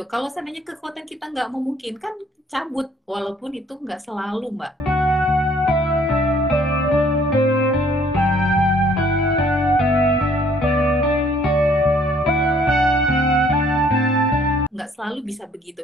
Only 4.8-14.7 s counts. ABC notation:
X:1
M:4/4
L:1/16
Q:1/4=73
K:Dmix
V:1 name="Soft synth lead"
f4 e4 d4 c3 z | g4 f4 e4 d3 z | d4 f2 f4 a2 a3 z |]
V:2 name="Clean electric guitar"
F4 E2 D2 C2 D2 C2 D2 | F,4 E2 D2 B,2 D2 B,2 D2 | F4 E2 D2 C2 D2 C2 D2 |]
V:3 name="Fingered electric bass" clef=bass
D,,2 D,,2 D,,2 C,,2 D,,2 D,,2 A,,2 F,,,2 | G,,,2 G,,,2 G,,,2 F,,,2 G,,,2 G,,,2 D,,2 C,,2 | D,,2 D,,2 D,,2 C,,2 D,,2 D,,2 A,,2 C,,2 |]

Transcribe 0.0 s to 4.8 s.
Kalau seandainya kekuatan kita nggak memungkinkan, cabut. Walaupun itu nggak selalu, Mbak.